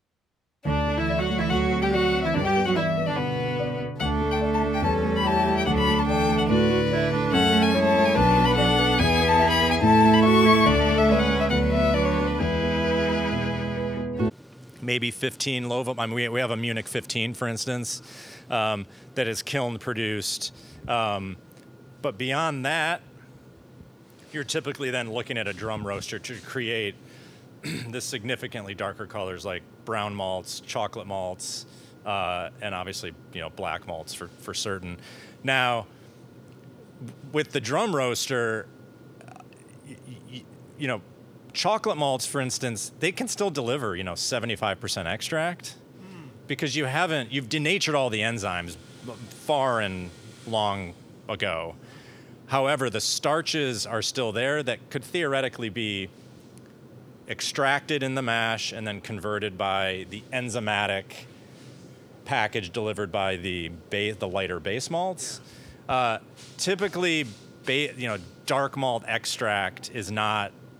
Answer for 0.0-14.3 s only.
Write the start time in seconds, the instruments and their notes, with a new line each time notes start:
0.65 grand piano D2, cello D3, violin D4 D5, viola D4
0.88 grand piano A3
0.97 cello E3, violin E4 E5, viola E4
1.09 grand piano D5
1.18 cello F#3, viola F#4, violin F#4 F#5
1.29 grand piano A3
1.38 cello E3, viola E4, violin E4 E5
1.49 grand piano D2, cello F#3, viola F#4, violin F#4 F#5
1.71 grand piano C4
1.82 cello G3, viola G4, violin G4 G5
1.92 cello F#3, viola F#4, violin F#4 F#5, grand piano D5
2.14 grand piano C4
2.23 cello E3, viola E4, violin E4 E5
2.34 grand piano G2, cello D3, violin D4 D5, viola D4
2.43 cello G3, violin G4 G5, viola G4
2.57 grand piano B3
2.65 cello F#3, violin F#4 F#5, viola F#4
2.75 cello E3, violin E4 E5, viola E4, grand piano D5
2.97 grand piano B3
3.06 cello D3, violin D4 D5, viola D4
3.16 cello B2, grand piano D3, violin B3 B4, viola B3
3.39 grand piano B3
3.59 grand piano D5
3.80 grand piano B3
4.00 grand piano D2, cello A3, viola D4, violin A4 F#5
4.22 grand piano A3
4.31 violin G5
4.41 viola D4, grand piano D5
4.54 violin A5
4.63 grand piano A3
4.74 violin G5
4.82 grand piano E2, cello G3, viola C#4, violin A4 A5
5.03 grand piano A3
5.16 violin B5
5.24 viola E4, violin G4 A5, grand piano C#5
5.46 grand piano A3
5.58 violin G5
5.66 grand piano D2, cello F#3, viola D4, violin A4 F#5
5.78 violin B5
5.88 grand piano A3
5.99 violin A5
6.07 cello E3, violin A4 G5, grand piano D5
6.29 grand piano A3
6.38 violin F#5
6.48 grand piano A2, cello D3, viola F#4, violin B4 D5
6.69 viola F#4
6.91 viola E4, grand piano D5
7.12 grand piano A3, viola D4
7.32 grand piano F#2, cello A3, viola C#4, violin A4 F#5
7.53 grand piano A3
7.63 violin G#5
7.73 cello G#3, viola E4, violin C#5, grand piano C#5
7.83 violin A5
7.95 grand piano A3
8.05 violin G#5
8.14 grand piano B1, cello F#3, viola D4, violin B4 A5
8.38 grand piano B3
8.45 violin B5
8.55 cello F#3, viola D4, violin A4 F#5, grand piano D5
8.78 cello B3, grand piano B3
8.99 grand piano E2, viola E4, violin G#4 G#5
9.21 grand piano B3
9.28 violin A5
9.40 violin G#4, grand piano E5
9.50 violin B5
9.61 grand piano B3
9.71 violin G#5
9.81 grand piano A2, cello A3, viola E4, violin A4 A5
10.03 grand piano A3
10.14 violin B5
10.23 viola F#4, grand piano E5, violin C#6
10.44 grand piano A3, viola E4
10.65 grand piano D2, viola D4, violin A4 D5
10.88 grand piano A3
10.98 violin E5
11.09 cello G#3, viola C#4, violin B4, grand piano D5
11.19 violin F#5
11.31 grand piano A3
11.40 violin E5
11.50 grand piano D2, cello F#3, viola B3, violin B4 F#5
11.72 grand piano B3, violin E5
11.93 cello F#3, viola D4, grand piano B4, violin D5
12.05 violin C#5
12.18 grand piano B3
12.27 violin B4
12.38 grand piano E2, cello G#3, viola E4, violin G#4 B4
12.63 grand piano B3
12.84 grand piano B4
13.09 grand piano B3
13.32 grand piano B2
13.54 grand piano B3
13.76 grand piano B4
13.97 grand piano B3
14.19 grand piano A2, cello A3, viola F#4, violin A4 C#5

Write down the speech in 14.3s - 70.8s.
maybe 15 low I mean, we, we have a Munich 15, for instance, um, that is kiln produced. Um, but beyond that, you're typically then looking at a drum roaster to create the significantly darker colors like brown malts, chocolate malts, uh, and obviously you know black malts for, for certain. Now, with the drum roaster, y- y- you know, chocolate malts, for instance, they can still deliver, you know, 75% extract because you haven't, you've denatured all the enzymes far and long ago. However, the starches are still there that could theoretically be extracted in the mash and then converted by the enzymatic package delivered by the ba- the lighter base malts. Uh, typically, ba- you know, dark malt extract is not